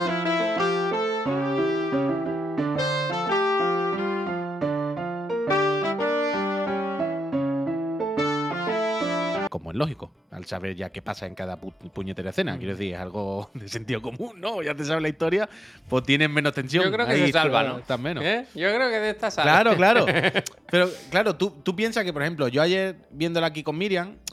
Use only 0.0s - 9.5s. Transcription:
X:1
M:4/4
L:1/8
Q:1/4=178
K:Dm
V:1 name="Grand piano"
[^E,^E^e]2 [A,A^B] [E,Ee]2 [A,AB]2 [^C,^C^c]- | [^C,^C^c] [E,EG]2 [C,Cc] [E,EG] [E,EG]2 [D,Dd] | [D,Dd]2 [F,Ff] [A,Aa]2 [F,Ff]2 [G,Gg]- | [G,Gg] [F,Ff]2 [D,Dd]2 [F,Ff]2 [B,Bb] |
[D,Dd]2 [G,Gg] [B,Bb]2 [G,Gg]2 [G,Gg]- | [G,Gg] [E,Ee]2 [^C,^C^c]2 [E,Ee]2 [A,Aa] | [D,Dd]2 [F,Ff] [A,Aa]2 [F,Dd]2 [G,Gg] |]
V:2 name="Horn section"
E E2 G2 A2 G- | G6 z2 | c2 A G4 F- | F2 z6 |
G2 E D4 ^C- | ^C2 z6 | A2 F E4 D |]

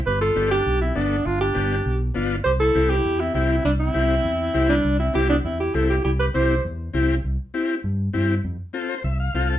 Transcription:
X:1
M:4/4
L:1/8
Q:1/4=200
K:C
V:1 name="Alto saxophone"
B A2 G2 E D2 | F G4 z3 | c A2 G2 E E2 | D E6 D- |
D E G D E G A G | G B c2 z4 | z8 | z8 |]
V:2 name="Transistor combo organ"
z2 [B,DG] z3 [B,DA] z | z2 [B,DG] z3 [B,DF] z | z2 [CEG] z3 [CEG] z | z2 [CEG] z3 [CEG] z |
z2 [CEG] z3 [CEG] z | z2 [CEG] z3 [CEG] z | z2 [CEG] z3 [CEG] z | z2 [CFA] c e f [CFAf] a |]
V:3 name="Clarinet"
G F2 D2 C B,2 | D D4 z3 | G E2 E2 C C2 | G, C6 G,- |
G, C E B, C E E E | E G G2 z4 | z8 | z8 |]
V:4 name="Fingered electric bass" clef=bass
G,,,2 G,,,2 B,,,2 G,,,2 | G,,,2 G,,,2 B,,,2 G,,,2 | C,,2 C,,2 E,,2 C,,2 | C,,2 C,,2 E,,2 C,,2 |
C,,2 C,,2 E,,2 C,,2 | C,,2 C,,2 E,,2 C,,2 | C,, z3 G,,2 G,,2 | F,, z3 C,,2 C,,2 |]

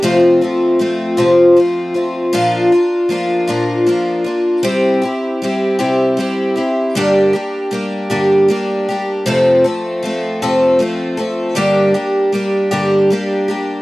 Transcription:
X:1
M:6/8
L:1/8
Q:3/8=52
K:Gdor
V:1 name="Twelve-string acoustic guitar"
[F,,C,F,A,CF] [F,A,CF] [F,A,CF] [F,,C,F,A,CF] [F,A,CF] [F,A,CF] | [B,,F,B,DF] [B,DF] [F,B,DF] [B,,F,B,DF] [F,B,DF] [B,DF] | [C,G,CEG] [CEG] [G,CEG] [C,G,CEG] [G,CEG] [CEG] | [G,,D,G,B,DG] [G,B,DG] [G,B,DG] [G,,D,G,B,DG] [G,B,DG] [G,B,DG] |
[F,,C,F,A,CA] [F,A,CA] [F,A,CA] [F,,C,F,A,CA] [F,A,CA] [F,A,CA] | [G,,D,G,B,DG] [G,B,DG] [G,B,DG] [G,,D,G,B,DG] [G,B,DG] [G,B,DG] |]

